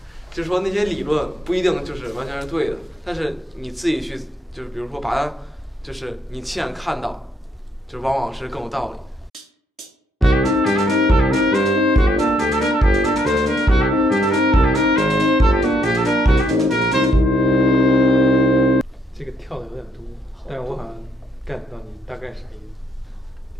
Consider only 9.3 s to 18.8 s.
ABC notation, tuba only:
X:1
M:2/4
L:1/8
Q:1/4=139
K:none
V:1 name="Tuba" clef=bass
z4 | C,,2 G,,2 | C,,2 G,,2 | G,,,2 D,,2 |
G,,,2 D,,2 | C,,2 G,,2 | C,,2 _A,,,2 | G,,,2 _B,,,2 |
C,, A,,, _B,,, C,, | C,,4- | C,,4 |]